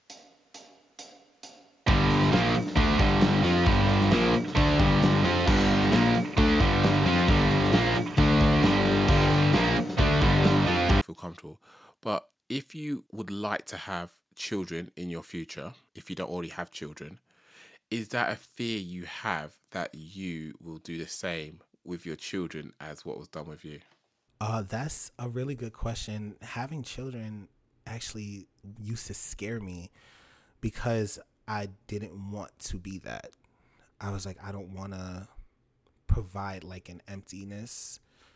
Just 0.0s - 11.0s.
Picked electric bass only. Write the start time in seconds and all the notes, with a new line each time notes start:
1.88 G1
2.32 A#1
2.77 D2
3.00 G1
3.43 F2
3.67 G1
4.11 A#1
4.57 D2
4.79 G1
5.24 F2
5.48 G1
5.92 A#1
6.38 D2
6.60 G1
7.05 F2
7.29 G1
7.72 A#1
8.18 D2
8.63 G1
9.09 G1
9.54 A#1
9.99 D2
10.22 G1
10.66 F2
10.90 G1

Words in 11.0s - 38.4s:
feel comfortable. But if you would like to have children in your future, if you don't already have children, is that a fear you have that you will do the same with your children as what was done with you? Uh, that's a really good question. Having children actually used to scare me because I didn't want to be that. I was like, I don't want to provide like an emptiness